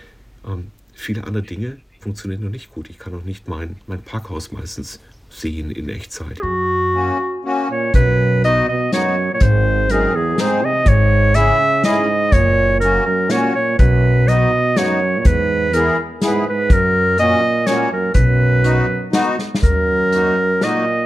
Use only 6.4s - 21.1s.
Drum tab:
HH |------------------|x-----x-----x-----|x-----x-----x-----|x-----x-----x-----|
SD |------------------|------------o-----|------------o-----|------------o-----|
BD |------------------|o-----------------|o-----------------|o-----------------|

HH |x-----x-----x-----|x-----x-----x-----|x-----x-----x-----|x-----x-----x-----|
SD |------------o-----|------------o-----|------------o-----|------------o-----|
BD |o-----------------|o-----------------|o-----------------|o-----------------|

HH |x-----x-----x-----|x-----x-----x-----|
SD |------------o--o-o|------------o-----|
BD |o-----------------|o-----------------|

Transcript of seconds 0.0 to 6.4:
Ähm, viele andere Dinge funktionieren noch nicht gut. Ich kann noch nicht mein, mein Parkhaus meistens sehen in Echtzeit.